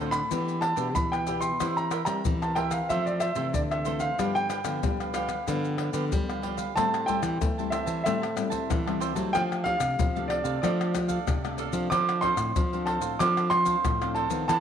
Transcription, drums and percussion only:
0.12 pandeiro medium
0.12 tamborim medium
0.12 maracas medium
0.31 pandeiro medium
0.31 maracas medium
0.31 surdo medium
0.48 pandeiro soft
0.48 maracas soft
0.62 pandeiro medium
0.62 tamborim medium
0.77 pandeiro medium
0.77 maracas medium
0.96 pandeiro medium
0.96 maracas medium
0.96 surdo medium
1.13 pandeiro soft
1.13 tamborim medium
1.13 maracas soft
1.27 pandeiro medium
1.27 maracas medium
1.42 pandeiro medium
1.42 maracas medium
1.60 pandeiro medium
1.60 tamborim medium
1.60 maracas medium
1.60 surdo medium
1.77 pandeiro soft
1.77 maracas soft
1.91 pandeiro medium
1.91 tamborim medium
1.91 maracas medium
2.06 pandeiro medium
2.06 tamborim medium
2.06 maracas medium
2.25 pandeiro medium
2.25 maracas medium
2.25 surdo loud
2.42 pandeiro soft
2.42 tamborim medium
2.42 maracas soft
2.56 pandeiro medium
2.56 tamborim medium
2.71 pandeiro medium
2.71 tamborim medium
2.71 maracas medium
2.90 pandeiro medium
2.90 maracas medium
2.90 surdo medium
3.07 pandeiro soft
3.07 maracas soft
3.20 pandeiro medium
3.20 tamborim medium
3.20 maracas medium
3.35 pandeiro medium
3.35 maracas medium
3.54 pandeiro medium
3.54 maracas medium
3.54 surdo medium
3.71 pandeiro soft
3.71 tamborim medium
3.71 maracas soft
3.85 pandeiro medium
3.85 maracas medium
4.00 pandeiro medium
4.00 maracas medium
4.19 pandeiro medium
4.19 tamborim medium
4.19 maracas medium
4.19 surdo medium
4.36 pandeiro soft
4.36 maracas soft
4.50 pandeiro medium
4.50 tamborim medium
4.50 maracas medium
4.65 pandeiro medium
4.65 tamborim medium
4.65 maracas medium
4.83 pandeiro medium
4.83 maracas medium
4.83 surdo loud
5.00 pandeiro soft
5.00 tamborim medium
5.00 maracas soft
5.14 pandeiro medium
5.14 tamborim medium
5.14 maracas medium
5.29 pandeiro medium
5.29 tamborim medium
5.29 maracas medium
5.48 pandeiro medium
5.48 maracas medium
5.48 surdo medium
5.65 pandeiro soft
5.65 maracas soft
5.78 pandeiro medium
5.78 tamborim medium
5.93 pandeiro medium
5.93 maracas medium
6.12 pandeiro medium
6.12 maracas medium
6.12 surdo loud
6.30 pandeiro soft
6.30 tamborim medium
6.30 maracas soft
6.43 pandeiro medium
6.58 pandeiro medium
6.58 maracas medium
6.77 pandeiro medium
6.77 tamborim medium
6.77 maracas medium
6.77 surdo medium
6.94 pandeiro soft
6.94 tamborim medium
6.94 maracas soft
7.08 pandeiro medium
7.08 maracas medium
7.08 surdo soft
7.23 pandeiro medium
7.23 tamborim medium
7.23 maracas medium
7.23 surdo soft
7.41 pandeiro medium
7.41 maracas medium
7.41 surdo loud
7.59 pandeiro soft
7.59 maracas soft
7.72 pandeiro medium
7.72 tamborim medium
7.72 maracas medium
7.87 pandeiro medium
7.87 maracas medium
8.06 pandeiro medium
8.06 tamborim medium
8.06 maracas medium
8.06 surdo medium
8.23 pandeiro soft
8.23 tamborim medium
8.23 maracas soft
8.37 pandeiro medium
8.37 tamborim medium
8.37 maracas medium
8.52 pandeiro medium
8.52 maracas medium
8.52 surdo soft
8.70 pandeiro medium
8.70 tamborim medium
8.70 maracas medium
8.70 surdo loud
8.88 pandeiro soft
8.88 tamborim medium
8.88 maracas soft
9.01 pandeiro medium
9.01 maracas medium
9.16 pandeiro medium
9.16 maracas medium
9.16 surdo soft
9.35 pandeiro medium
9.35 tamborim medium
9.35 maracas medium
9.35 surdo medium
9.52 pandeiro soft
9.52 tamborim medium
9.52 maracas soft
9.65 pandeiro medium
9.65 surdo soft
9.80 pandeiro medium
9.80 tamborim medium
9.80 maracas medium
9.80 surdo soft
9.99 pandeiro medium
9.99 maracas medium
9.99 surdo loud
10.16 pandeiro soft
10.16 maracas soft
10.30 pandeiro medium
10.30 tamborim medium
10.45 pandeiro medium
10.45 maracas medium
10.64 pandeiro medium
10.64 tamborim medium
10.64 maracas medium
10.64 surdo medium
10.81 pandeiro soft
10.81 tamborim medium
10.81 maracas soft
10.95 pandeiro medium
10.95 tamborim medium
10.95 maracas medium
10.95 surdo soft
11.09 pandeiro medium
11.09 maracas medium
11.09 surdo soft
11.27 pandeiro medium
11.27 tamborim medium
11.27 maracas medium
11.27 surdo loud
11.45 pandeiro soft
11.45 tamborim medium
11.45 maracas soft
11.58 pandeiro medium
11.58 maracas medium
11.73 pandeiro medium
11.73 maracas medium
11.73 surdo soft
11.92 pandeiro medium
11.92 tamborim medium
11.92 maracas medium
11.92 surdo medium
12.09 pandeiro soft
12.09 tamborim medium
12.09 maracas soft
12.22 pandeiro medium
12.22 surdo soft
12.37 pandeiro medium
12.37 tamborim medium
12.37 maracas medium
12.37 surdo soft
12.56 pandeiro medium
12.56 maracas medium
12.56 surdo loud
12.73 pandeiro soft
12.73 maracas soft
12.87 pandeiro medium
12.87 tamborim medium
13.02 pandeiro medium
13.02 maracas medium
13.20 pandeiro medium
13.20 tamborim medium
13.20 maracas medium
13.20 surdo medium
13.37 pandeiro soft
13.37 tamborim medium
13.37 maracas soft
13.51 pandeiro medium
13.51 tamborim medium
13.66 pandeiro medium
13.66 maracas medium
13.66 surdo soft
13.85 pandeiro medium
13.85 tamborim medium
13.85 maracas medium
13.85 surdo loud
14.02 pandeiro soft
14.02 tamborim medium
14.02 maracas soft
14.15 pandeiro medium
14.30 pandeiro medium
14.30 maracas medium
14.30 surdo soft
14.49 pandeiro medium
14.49 tamborim medium
14.49 maracas medium
14.49 surdo medium

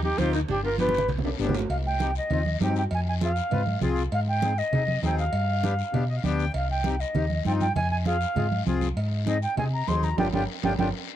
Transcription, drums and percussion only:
0.03 high conga medium
0.18 high conga medium
0.18 high timbale medium
0.18 short guiro medium
0.33 high timbale medium
0.33 short guiro medium
0.49 low conga medium
0.49 high timbale medium
0.49 long guiro medium
0.63 high conga soft
0.78 high conga medium
0.78 high timbale medium
0.78 short guiro medium
0.89 high conga medium
0.94 high timbale medium
0.94 short guiro medium
0.98 low conga medium
1.08 low conga medium
1.08 high timbale medium
1.08 long guiro medium
1.18 low conga medium
1.25 high timbale medium
1.39 short guiro medium
1.44 low timbale medium
1.49 low conga loud
1.54 low timbale medium
1.54 short guiro medium
1.59 low conga medium
1.70 cowbell loud
1.70 long guiro medium
1.84 high conga soft
1.99 high conga medium
1.99 short guiro medium
2.15 short guiro medium
2.30 cowbell medium
2.30 high conga soft
2.30 low conga medium
2.30 long guiro medium
2.46 high conga medium
2.61 high conga medium
2.61 low timbale medium
2.61 short guiro medium
2.76 short guiro medium
2.91 cowbell loud
2.91 long guiro medium
3.06 high conga soft
3.21 high conga loud
3.21 short guiro medium
3.36 short guiro medium
3.51 cowbell medium
3.51 high conga soft
3.51 low conga medium
3.51 long guiro medium
3.67 high conga medium
3.81 high conga medium
3.81 low conga medium
3.81 short guiro medium
3.96 short guiro medium
4.12 cowbell loud
4.12 long guiro medium
4.27 high conga soft
4.42 high conga medium
4.42 short guiro medium
4.58 short guiro medium
4.73 cowbell medium
4.73 high conga soft
4.73 low conga medium
4.73 long guiro medium
4.88 high conga medium
5.03 high conga medium
5.03 low timbale medium
5.03 short guiro medium
5.18 short guiro medium
5.33 cowbell loud
5.33 long guiro medium
5.49 high conga soft
5.64 high conga loud
5.64 short guiro medium
5.79 short guiro medium
5.94 cowbell medium
5.94 high conga soft
5.94 low conga medium
5.94 long guiro medium
6.24 high conga medium
6.24 short guiro medium
6.39 short guiro medium
6.54 cowbell loud
6.54 long guiro medium
6.69 high conga soft
6.84 high conga medium
6.84 short guiro medium
7.00 short guiro medium
7.15 cowbell medium
7.15 high conga soft
7.15 low conga medium
7.15 long guiro medium
7.30 high conga medium
7.45 high conga medium
7.45 short guiro medium
7.60 high conga medium
7.60 short guiro medium
7.76 cowbell loud
7.76 low conga medium
7.76 long guiro medium
7.91 high conga soft
8.06 high conga medium
8.06 short guiro medium
8.21 short guiro medium
8.36 cowbell medium
8.36 high conga soft
8.36 low conga medium
8.36 long guiro medium
8.52 high conga medium
8.66 high conga medium
8.66 short guiro medium
8.81 high conga medium
8.81 short guiro medium
8.97 cowbell loud
8.97 long guiro medium
9.12 high conga soft
9.27 high conga medium
9.27 short guiro medium
9.42 short guiro medium
9.57 cowbell medium
9.57 high conga soft
9.57 low conga medium
9.57 long guiro medium
9.88 high conga medium
9.88 low timbale medium
9.88 short guiro medium
10.03 high conga medium
10.03 short guiro medium
10.18 high conga loud
10.18 high timbale loud
10.18 long guiro loud
10.33 high conga medium
10.33 high timbale medium
10.33 long guiro loud
10.63 high conga loud
10.63 high timbale loud
10.63 long guiro loud
10.79 high conga medium
10.79 high timbale loud
10.79 long guiro medium

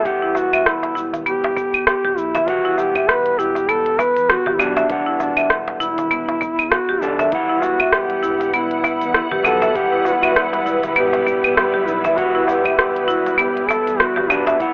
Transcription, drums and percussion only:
0.05 kick loud
0.05 closed hi-hat medium
0.05 shaker soft
0.35 darbuka ka medium
0.35 shaker medium
0.53 closed hi-hat soft
0.53 claves medium
0.53 shaker soft
0.66 cross-stick loud
0.66 closed hi-hat medium
0.66 shaker soft
0.83 closed hi-hat soft
0.83 darbuka tek medium
0.97 shaker medium
1.13 closed hi-hat soft
1.13 darbuka ka medium
1.13 darbuka dum medium
1.13 shaker soft
1.27 closed hi-hat medium
1.27 shaker soft
1.44 closed hi-hat soft
1.44 darbuka tek medium
1.57 kick loud
1.57 shaker medium
1.74 closed hi-hat soft
1.74 claves medium
1.74 shaker soft
1.87 cross-stick loud
1.87 closed hi-hat medium
1.87 darbuka tek medium
1.87 shaker soft
2.18 shaker medium
2.35 closed hi-hat soft
2.35 darbuka tek medium
2.35 darbuka dum loud
2.35 shaker soft
2.48 kick loud
2.48 closed hi-hat medium
2.48 shaker soft
2.78 darbuka ka medium
2.78 shaker medium
2.95 kick loud
2.95 closed hi-hat soft
2.95 claves medium
2.95 shaker soft
3.09 cross-stick loud
3.09 closed hi-hat medium
3.09 shaker soft
3.26 closed hi-hat soft
3.40 shaker medium
3.55 closed hi-hat soft
3.55 darbuka ka medium
3.55 shaker soft
3.69 closed hi-hat medium
3.69 shaker soft
3.86 closed hi-hat soft
3.98 kick medium
3.98 darbuka ka soft
3.98 darbuka tek medium
3.98 shaker medium
4.17 closed hi-hat soft
4.17 shaker soft
4.29 cross-stick loud
4.29 closed hi-hat medium
4.29 shaker soft
4.47 darbuka ka medium
4.47 darbuka dum medium
4.59 darbuka tek medium
4.59 claves medium
4.59 shaker medium
4.77 closed hi-hat soft
4.77 darbuka tek medium
4.77 shaker soft
4.90 kick loud
4.90 closed hi-hat medium
4.90 shaker soft
5.20 darbuka ka medium
5.20 shaker medium
5.37 closed hi-hat soft
5.37 claves medium
5.37 shaker soft
5.50 cross-stick loud
5.50 closed hi-hat medium
5.50 shaker soft
5.68 closed hi-hat soft
5.68 darbuka tek medium
5.81 shaker medium
5.98 closed hi-hat soft
5.98 darbuka ka medium
5.98 darbuka dum medium
5.98 shaker soft
6.11 closed hi-hat medium
6.11 shaker soft
6.28 closed hi-hat soft
6.28 darbuka tek medium
6.42 kick loud
6.42 shaker medium
6.59 closed hi-hat soft
6.59 claves medium
6.59 shaker soft
6.72 cross-stick loud
6.72 closed hi-hat medium
6.72 darbuka tek medium
6.72 shaker soft
7.03 shaker medium
7.19 closed hi-hat soft
7.19 darbuka tek medium
7.19 darbuka dum loud
7.19 shaker soft
7.32 kick loud
7.32 closed hi-hat medium
7.32 shaker soft
7.62 darbuka ka medium
7.62 shaker medium
7.80 kick loud
7.80 closed hi-hat soft
7.80 claves medium
7.80 shaker soft
7.93 cross-stick loud
7.93 closed hi-hat soft
7.93 shaker soft
8.10 closed hi-hat soft
8.24 shaker medium
8.40 closed hi-hat soft
8.40 darbuka ka soft
8.40 shaker soft
8.54 closed hi-hat medium
8.54 shaker soft
8.71 closed hi-hat soft
8.83 kick medium
8.83 darbuka ka soft
8.83 darbuka tek medium
8.83 shaker medium
9.01 closed hi-hat soft
9.01 shaker soft
9.14 cross-stick loud
9.14 closed hi-hat medium
9.14 shaker soft
9.32 darbuka ka medium
9.32 darbuka dum medium
9.44 darbuka tek medium
9.44 claves medium
9.44 shaker medium
9.62 closed hi-hat soft
9.62 darbuka tek medium
9.62 shaker soft
9.75 kick loud
9.75 closed hi-hat medium
9.75 shaker soft
10.05 darbuka ka medium
10.05 shaker medium
10.23 closed hi-hat soft
10.23 claves medium
10.23 shaker soft
10.36 cross-stick medium
10.36 closed hi-hat medium
10.36 shaker soft
10.53 closed hi-hat soft
10.53 darbuka tek medium
10.67 shaker medium
10.83 closed hi-hat soft
10.83 darbuka ka medium
10.83 darbuka dum medium
10.83 shaker soft
10.96 closed hi-hat medium
10.96 shaker soft
11.13 closed hi-hat soft
11.13 darbuka tek medium
11.27 kick loud
11.27 shaker medium
11.44 closed hi-hat soft
11.44 claves medium
11.44 shaker soft
11.57 cross-stick loud
11.57 closed hi-hat medium
11.57 darbuka tek medium
11.57 shaker soft
11.88 shaker medium
12.05 closed hi-hat soft
12.05 darbuka tek medium
12.05 darbuka dum medium
12.05 shaker soft
12.17 kick loud
12.17 closed hi-hat medium
12.17 shaker soft
12.48 darbuka ka medium
12.48 shaker medium
12.65 kick loud
12.65 closed hi-hat soft
12.65 claves medium
12.65 shaker soft
12.79 cross-stick loud
12.79 closed hi-hat medium
12.79 shaker soft
12.96 closed hi-hat soft
13.10 shaker medium
13.26 closed hi-hat soft
13.26 darbuka ka medium
13.26 shaker soft
13.39 closed hi-hat medium
13.39 shaker soft
13.57 closed hi-hat soft
13.69 kick medium
13.69 darbuka ka soft
13.69 darbuka tek medium
13.69 shaker medium
13.87 closed hi-hat soft
13.87 shaker soft
14.00 cross-stick loud
14.00 closed hi-hat medium
14.00 shaker soft
14.17 darbuka ka medium
14.17 darbuka dum medium
14.30 darbuka tek medium
14.30 claves medium
14.30 shaker medium
14.47 closed hi-hat soft
14.47 darbuka tek medium
14.47 shaker soft
14.60 kick loud
14.60 closed hi-hat medium
14.60 shaker soft

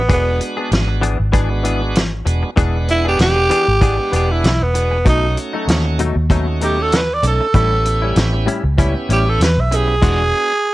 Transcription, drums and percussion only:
0.10 kick loud
0.10 closed hi-hat medium
0.41 closed hi-hat medium
0.72 snare loud
0.72 closed hi-hat medium
1.03 closed hi-hat medium
1.33 kick medium
1.33 closed hi-hat medium
1.65 closed hi-hat medium
1.95 snare loud
1.95 closed hi-hat medium
2.27 closed hi-hat medium
2.57 kick loud
2.57 closed hi-hat medium
2.88 closed hi-hat medium
3.19 snare medium
3.19 closed hi-hat medium
3.51 closed hi-hat medium
3.82 kick medium
3.82 closed hi-hat medium
4.13 closed hi-hat medium
4.44 snare loud
4.44 closed hi-hat medium
4.75 closed hi-hat medium
5.06 kick loud
5.06 closed hi-hat medium
5.37 closed hi-hat medium
5.68 snare loud
5.68 closed hi-hat medium
5.99 closed hi-hat medium
6.30 kick medium
6.30 closed hi-hat medium
6.61 closed hi-hat medium
6.92 snare loud
6.92 closed hi-hat medium
7.23 closed hi-hat medium
7.54 kick loud
7.54 closed hi-hat medium
7.85 closed hi-hat medium
8.16 snare loud
8.16 closed hi-hat medium
8.48 closed hi-hat medium
8.78 kick medium
8.78 closed hi-hat medium
9.10 closed hi-hat medium
9.41 snare loud
9.41 closed hi-hat medium
9.72 closed hi-hat medium
10.02 kick loud
10.02 closed hi-hat medium
10.02 crash medium

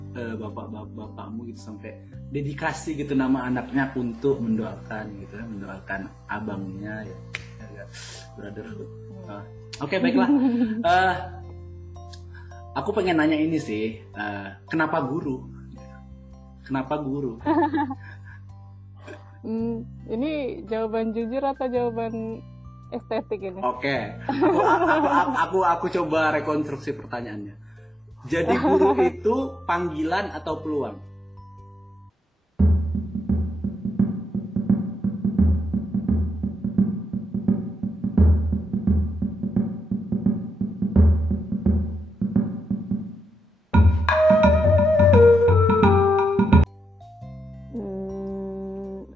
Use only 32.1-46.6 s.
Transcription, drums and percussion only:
32.59 taiko medium
32.59 taiko high soft
32.95 taiko high soft
33.15 taiko high soft
33.29 taiko medium
33.29 taiko high soft
33.64 taiko high soft
33.85 taiko high soft
33.99 taiko high medium
34.35 taiko high soft
34.56 taiko high soft
34.70 taiko high medium
35.04 taiko high soft
35.25 taiko high soft
35.39 taiko medium
35.39 taiko high medium
35.74 taiko high soft
35.94 taiko high soft
36.09 taiko medium
36.09 taiko high medium
36.43 taiko high soft
36.64 taiko high soft
36.78 taiko high medium
37.13 taiko high soft
37.34 taiko high soft
37.48 taiko high medium
37.83 taiko high soft
38.04 taiko high soft
38.18 taiko medium
38.18 taiko high medium
38.52 taiko high soft
38.73 taiko high soft
38.87 taiko medium
38.87 taiko high medium
39.22 taiko high soft
39.43 taiko high soft
39.56 taiko high medium
39.91 taiko high soft
40.12 taiko high soft
40.26 taiko high medium
40.61 taiko high soft
40.82 taiko high soft
40.96 taiko medium
40.96 taiko high medium
41.31 taiko high soft
41.52 taiko high soft
41.65 taiko medium
41.65 taiko high medium
42.21 taiko high soft
42.36 taiko high medium
42.71 taiko high soft
42.91 taiko high soft
43.73 taiko medium
43.73 taiko low-mid medium
43.73 taiko high medium
43.73 high woodblock soft
44.09 taiko rim medium
44.09 high woodblock soft
44.30 taiko high medium
44.30 high woodblock soft
44.43 taiko medium
44.43 taiko high medium
44.43 high woodblock medium
44.64 taiko low-mid medium
44.78 taiko high soft
44.78 high woodblock soft
44.99 taiko low-mid medium
44.99 taiko high soft
44.99 high woodblock soft
45.13 taiko low-mid medium
45.13 taiko high medium
45.13 high woodblock soft
45.48 taiko low-mid loud
45.48 high woodblock soft
45.69 taiko high medium
45.69 high woodblock soft
45.83 taiko low-mid medium
45.83 taiko high medium
45.83 high woodblock medium
46.19 high woodblock soft
46.39 taiko high medium
46.39 high woodblock soft
46.52 taiko medium
46.52 taiko mid medium
46.52 taiko high medium
46.52 high woodblock medium

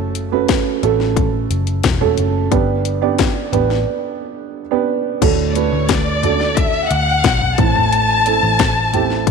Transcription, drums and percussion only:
0.15 closed hi-hat medium
0.48 kick loud
0.48 snare loud
0.48 closed hi-hat medium
0.83 closed hi-hat medium
1.00 snare soft
1.16 kick loud
1.16 closed hi-hat medium
1.51 closed hi-hat medium
1.67 closed hi-hat medium
1.83 kick loud
1.83 snare loud
1.83 closed hi-hat medium
2.01 floor tom medium
2.17 closed hi-hat medium
2.52 kick loud
2.52 closed hi-hat medium
2.85 closed hi-hat medium
3.18 kick loud
3.18 snare loud
3.18 closed hi-hat medium
3.53 closed hi-hat medium
3.53 floor tom medium
3.70 snare soft
5.22 kick loud
5.22 closed hi-hat medium
5.22 crash medium
5.55 closed hi-hat medium
5.89 kick loud
5.89 snare loud
5.89 closed hi-hat medium
6.23 closed hi-hat medium
6.23 floor tom medium
6.40 snare soft
6.57 kick loud
6.57 closed hi-hat medium
6.91 closed hi-hat medium
7.24 kick loud
7.24 snare loud
7.24 closed hi-hat medium
7.41 floor tom medium
7.58 kick loud
7.58 closed hi-hat medium
7.75 floor tom medium
7.93 closed hi-hat medium
8.26 closed hi-hat medium
8.59 kick loud
8.59 snare loud
8.59 closed hi-hat medium
8.93 closed hi-hat medium
8.93 floor tom medium
9.10 snare soft
9.27 kick loud
9.27 closed hi-hat medium

